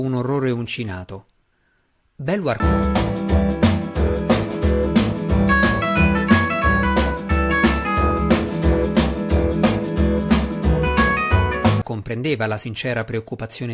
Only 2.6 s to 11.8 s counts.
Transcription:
Already playing: clean electric guitar A4
2.61 upright bass A1, steel-string acoustic guitar A2 E3 G3 C#4 E4, kick, closed hi-hat
2.81 steel-string acoustic guitar G3 C#4 E4, muted upright bass stroke, kick, closed hi-hat
2.95 upright bass A1, steel-string acoustic guitar E3 G3 C#4 E4, snare, closed hi-hat
3.14 steel-string acoustic guitar G3 C#4 E4, muted upright bass stroke, closed hi-hat
3.28 upright bass E2, steel-string acoustic guitar A2 E3 G3 C#4 E4, kick, closed hi-hat
3.48 steel-string acoustic guitar G3 C#4 E4, muted upright bass stroke, closed hi-hat
3.61 upright bass F#2, steel-string acoustic guitar E3 G3 C#4 E4, snare, closed hi-hat
3.81 steel-string acoustic guitar G3 C#4 E4, closed hi-hat
3.95 upright bass E1, steel-string acoustic guitar E2 B2 E3 G#3 D4 E4, kick, closed hi-hat
4.14 steel-string acoustic guitar E3 G#3 D4 E4, muted upright bass stroke, closed hi-hat
4.28 upright bass G#1, steel-string acoustic guitar E3 G#3 D4 E4, snare, closed hi-hat
4.48 steel-string acoustic guitar E3 G#3 D4 E4, muted upright bass stroke, snare, closed hi-hat
4.61 upright bass G#1, steel-string acoustic guitar E2 B2 E3 G#3 D4 E4, kick, closed hi-hat
4.83 upright bass D2, steel-string acoustic guitar E3 G#3 D4 E4, closed hi-hat
4.95 upright bass G#1, steel-string acoustic guitar E3 G#3 D4 E4, snare, closed hi-hat
5.15 steel-string acoustic guitar E3 G#3 D4 E4, muted upright bass stroke, closed hi-hat
5.28 upright bass A1, steel-string acoustic guitar A2 E3 G3 C#4 E4, kick, closed hi-hat
5.48 steel-string acoustic guitar G3 C#4 E4, clean electric guitar C#5, muted upright bass stroke, kick, closed hi-hat
5.62 upright bass A1, steel-string acoustic guitar E3 G3 C#4 E4, snare, closed hi-hat
5.82 steel-string acoustic guitar G3 C#4 E4, clean electric guitar E5, closed hi-hat
5.95 upright bass E2, steel-string acoustic guitar A2 E3 G3 C#4 E4, clean electric guitar B4, kick, closed hi-hat
6.15 steel-string acoustic guitar G3 C#4 E4, clean electric guitar A4, muted upright bass stroke, closed hi-hat
6.28 upright bass F#2, steel-string acoustic guitar E3 G3 C#4 E4, clean electric guitar C#5, snare, closed hi-hat
6.49 steel-string acoustic guitar G3 C#4 E4, clean electric guitar E5, muted upright bass stroke, closed hi-hat
6.62 upright bass A1, steel-string acoustic guitar A2 E3 G3 C#4 E4, clean electric guitar C#5, kick, closed hi-hat
6.82 steel-string acoustic guitar G3 C#4 E4, clean electric guitar B4, muted upright bass stroke, kick, closed hi-hat
6.96 upright bass C#2, steel-string acoustic guitar E3 G3 C#4 E4, snare, closed hi-hat
7.16 steel-string acoustic guitar G3 C#4 E4, closed hi-hat
7.29 upright bass C#2, steel-string acoustic guitar A2 E3 G3 C#4 E4, clean electric guitar A4, kick, closed hi-hat
7.49 upright bass G1, steel-string acoustic guitar G3 C#4 E4, clean electric guitar C#5, closed hi-hat
7.62 upright bass C#2, steel-string acoustic guitar E3 G3 E4, clean electric guitar A4, snare, closed hi-hat
7.82 steel-string acoustic guitar G3 C#4 E4, clean electric guitar G#4, muted upright bass stroke, closed hi-hat
7.96 upright bass E1, steel-string acoustic guitar E2 B2 E3 G#3 D4 E4, kick, closed hi-hat
8.15 steel-string acoustic guitar E3 G#3 D4 E4, muted upright bass stroke, kick, closed hi-hat
8.29 upright bass E1, steel-string acoustic guitar E3 G#3 D4 E4, snare, closed hi-hat
8.48 steel-string acoustic guitar E3 G#3 D4 E4, muted upright bass stroke, snare, closed hi-hat
8.62 upright bass B1, steel-string acoustic guitar E2 B2 E3 G#3 D4 E4, kick, closed hi-hat
8.82 steel-string acoustic guitar E3 G#3 D4 E4, muted upright bass stroke, closed hi-hat
8.95 upright bass C#2, steel-string acoustic guitar E3 G#3 D4 E4, snare, closed hi-hat
9.15 steel-string acoustic guitar E3 G#3 D4 E4, muted upright bass stroke, closed hi-hat
9.29 upright bass E1, steel-string acoustic guitar E2 B2 E3 G#3 D4 E4, kick, closed hi-hat
9.50 steel-string acoustic guitar E3 G#3 D4 E4, muted upright bass stroke, closed hi-hat
9.62 upright bass G#1, steel-string acoustic guitar E3 G#3 D4 E4, snare, closed hi-hat
9.83 steel-string acoustic guitar E3 G#3 D4 E4, muted upright bass stroke, closed hi-hat
9.96 upright bass G#1, steel-string acoustic guitar E2 B2 E3 G#3 D4 E4, kick, closed hi-hat
10.16 upright bass D2, steel-string acoustic guitar E3 G#3 D4 E4, closed hi-hat
10.29 upright bass C#2, steel-string acoustic guitar E3 G#3 D4 E4, snare, closed hi-hat
10.50 steel-string acoustic guitar E3 G#3 D4 E4, muted upright bass stroke, closed hi-hat
10.62 upright bass B1, steel-string acoustic guitar B2 D#3 A3 B3 F#4, kick, closed hi-hat
10.82 steel-string acoustic guitar A3 B3 F#4, clean electric guitar B4, muted upright bass stroke, kick, closed hi-hat
10.96 upright bass B1, steel-string acoustic guitar D#3 A3 B3 F#4, clean electric guitar C#5, snare, closed hi-hat
11.17 steel-string acoustic guitar A3 B3 F#4, clean electric guitar D#5, muted upright bass stroke, closed hi-hat
11.29 upright bass F#2, steel-string acoustic guitar B2 D#3 A3 B3 F#4, clean electric guitar B4, kick, closed hi-hat
11.50 steel-string acoustic guitar A3 B3 F#4, clean electric guitar C#5, muted upright bass stroke, closed hi-hat
11.62 upright bass G#2, steel-string acoustic guitar D#3 A3 B3 F#4, snare, closed hi-hat

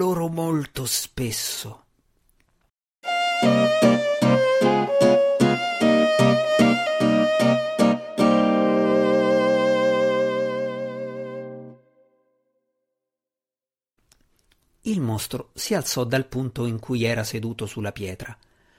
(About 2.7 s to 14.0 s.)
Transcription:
3.06 violin F5
3.42 steel-string acoustic guitar C3 G3 A#3 D#4 G4, violin D#5
3.82 steel-string acoustic guitar C3 G3 A#3 D#4 G4, violin D5
4.21 steel-string acoustic guitar C3 G3 A#3 D#4 G4, violin C5
4.61 steel-string acoustic guitar C#3 G#3 B3 F4 G#4
4.65 violin G#4
4.90 violin C#5
5.01 steel-string acoustic guitar C#3 G#3 B3 F4 G#4
5.40 steel-string acoustic guitar C#3 G#3 B3 F4 G#4, violin F5
5.80 steel-string acoustic guitar C3 G3 A#3 D#4 G4, violin D#5
6.19 steel-string acoustic guitar C3 G3 A#3 D#4 G4
6.47 violin D#5
6.59 steel-string acoustic guitar C3 G3 A#3 D#4 G4, violin F5
6.86 violin D#5
7.00 steel-string acoustic guitar C3 G3 A#3 D#4 G4
7.39 steel-string acoustic guitar C3 G3 A#3 D#4 G4
7.79 steel-string acoustic guitar C3 G3 A#3 D#4 G4
8.18 steel-string acoustic guitar C3 G3 A#3 D#4 G4
8.22 violin C5

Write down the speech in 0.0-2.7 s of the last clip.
loro molto spesso.